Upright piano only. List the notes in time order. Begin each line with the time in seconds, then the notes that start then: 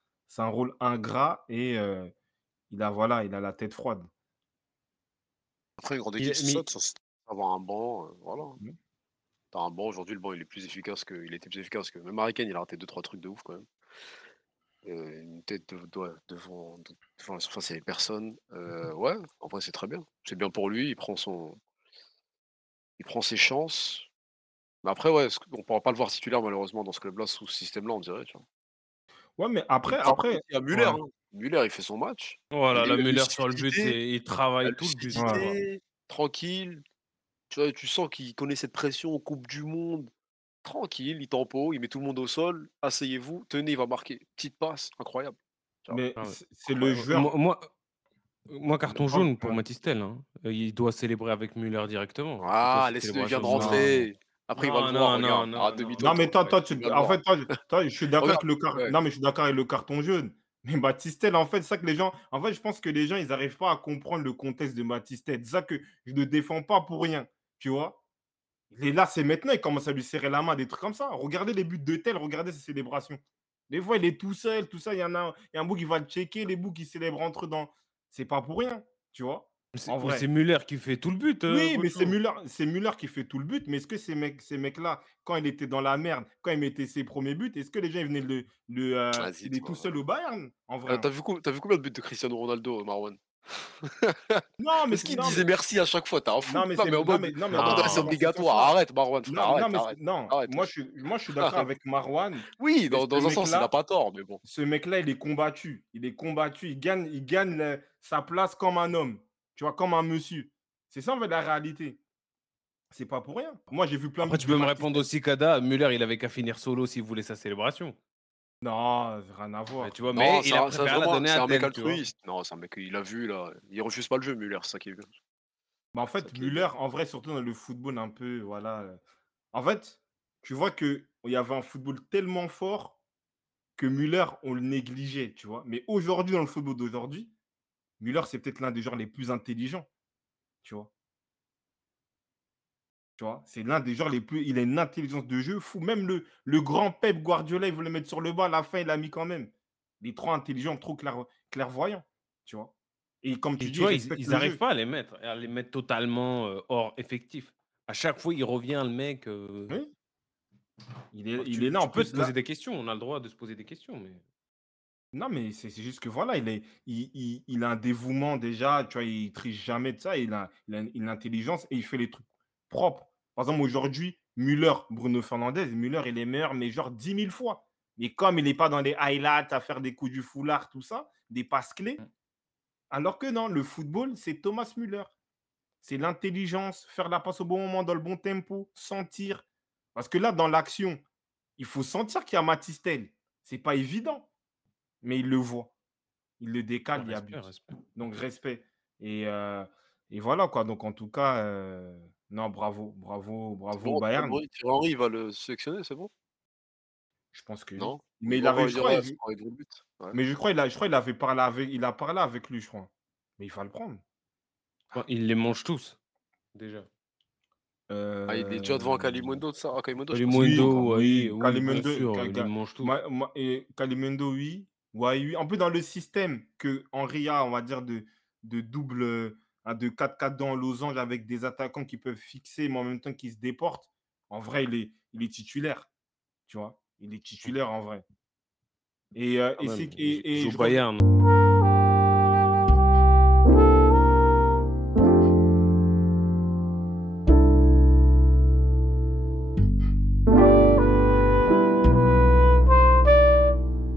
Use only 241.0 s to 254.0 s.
Already playing: A#3 C4 D4 F4 A#4
243.45 A#3 C4 D4 E4
243.49 G4
244.96 A3 C4
245.00 D4 F4
245.07 G4
247.27 D4 E4 A4
250.27 B2 A3
250.33 D4 F4
250.38 G4
251.47 G3 E4